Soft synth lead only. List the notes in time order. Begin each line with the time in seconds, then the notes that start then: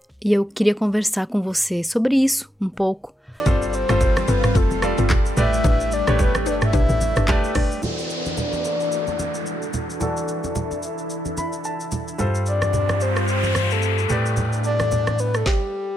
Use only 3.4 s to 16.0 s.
Already playing: D5
3.69 D5
3.74 C5
4.29 B4
4.56 A4
5.39 E5
5.93 D5
6.21 B4
6.48 D5
6.64 E5
8.38 D5
12.48 D5
13.02 C5
13.29 C5
13.72 A4
14.65 D5
15.20 B4
15.36 A4
15.47 G4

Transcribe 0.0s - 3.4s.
E eu queria conversar com você sobre isso um pouco,